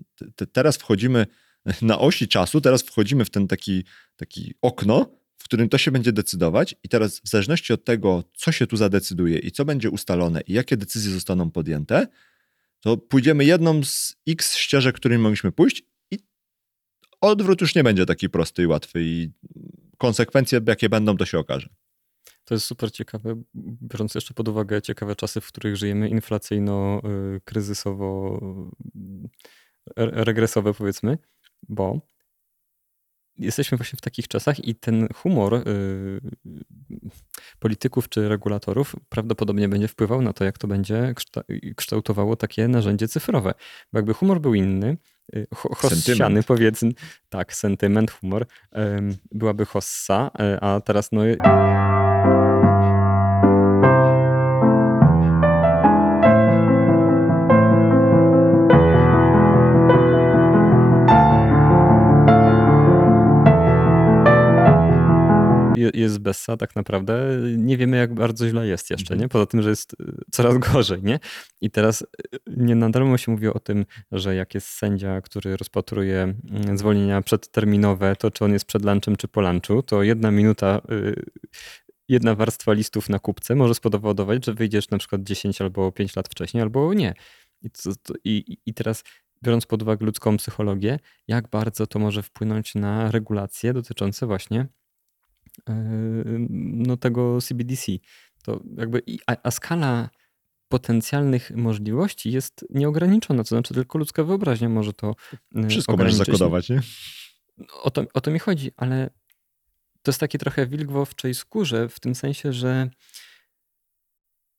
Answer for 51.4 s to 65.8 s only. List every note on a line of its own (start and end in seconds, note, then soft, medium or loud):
51.44 52.60 G2 medium
51.44 53.78 G4 medium
51.44 53.89 E5 medium
52.24 52.62 G3 soft
52.24 52.62 C4 soft
52.24 52.63 E4 soft
52.63 53.78 G2 medium
53.43 53.81 G3 soft
53.43 53.81 B3 soft
53.43 53.81 D4 soft
53.82 54.99 C3 medium
53.82 54.61 E4 soft
53.82 55.39 C5 medium
54.62 55.01 A3 soft
54.62 55.01 C4 soft
54.62 55.01 E4 soft
55.02 56.22 E2 soft
55.43 55.62 D5 soft
55.63 55.82 E5 medium
55.83 56.24 G#3 soft
55.83 56.25 D4 soft
55.83 56.25 E4 soft
55.83 56.23 G#5 soft
56.22 57.49 A2 medium
56.22 57.46 C5 soft
56.22 57.04 E5 medium
56.47 56.87 E3 soft
56.68 57.07 C4 soft
56.88 57.28 E3 soft
57.09 57.89 C4 soft
57.29 57.70 E3 soft
57.49 58.69 A2 soft
57.49 58.69 E4 soft
57.49 58.76 C5 medium
57.71 58.11 E3 soft
57.91 58.31 C4 soft
58.12 58.52 E3 soft
58.33 58.72 C4 soft
58.53 58.73 E3 soft
58.70 61.08 E2 medium
58.70 59.90 G#4 soft
58.70 59.88 B4 medium
58.93 59.52 B2 soft
59.13 59.73 E3 soft
59.34 60.52 G#3 soft
59.53 59.92 B2 soft
59.74 60.32 E3 soft
59.89 60.76 B4 medium
59.93 60.70 B2 soft
60.13 61.08 E4 soft
60.34 60.90 E3 medium
60.53 61.10 G#3 medium
60.72 61.10 B2 soft
60.92 61.11 E3 soft
61.08 63.42 D2 medium
61.08 62.24 F5 medium
61.08 61.84 A5 medium
61.30 61.88 A2 soft
61.51 62.08 D3 soft
61.70 62.85 F3 soft
61.89 62.26 A2 soft
62.09 62.65 D3 soft
62.27 63.05 A2 medium
62.27 63.43 A4 soft
62.27 63.50 F5 medium
62.47 63.44 F4 soft
62.67 63.25 D3 soft
62.87 63.45 F3 soft
63.06 63.45 A2 soft
63.27 63.46 D3 soft
63.46 64.64 E2 medium
63.46 64.64 A4 medium
63.46 64.23 E5 medium
63.67 64.25 B2 soft
63.86 64.46 E3 soft
64.07 64.65 A3 soft
64.26 64.66 B2 soft
64.26 64.61 D5 medium
64.48 64.67 E3 soft
64.58 64.66 F5 soft
64.65 65.75 E2 soft
64.65 65.75 G#4 soft
64.65 65.75 E5 medium
64.89 65.48 B2 soft
65.08 65.69 E3 soft
65.29 65.75 G#3 soft
65.50 65.75 B2 soft
65.71 65.75 E3 soft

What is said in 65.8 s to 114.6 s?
jest bessa tak naprawdę, nie wiemy jak bardzo źle jest jeszcze, mhm. nie? Poza tym, że jest y, coraz gorzej, nie? I teraz y, nie nadal się mówi o tym, że jak jest sędzia, który rozpatruje mm, zwolnienia przedterminowe, to czy on jest przed lunchem czy po lunchu, to jedna minuta jedna warstwa listów na kupce może spowodować, że wyjdziesz na przykład 10 albo 5 lat wcześniej, albo nie. I, to, i, I teraz biorąc pod uwagę ludzką psychologię, jak bardzo to może wpłynąć na regulacje dotyczące właśnie yy, no, tego CBDC. To jakby, a, a skala potencjalnych możliwości jest nieograniczona, to znaczy tylko ludzka wyobraźnia może to yy, Wszystko możesz zakodować, nie? O to, o to mi chodzi, ale to jest takie trochę wilk w owczej skórze, w tym sensie, że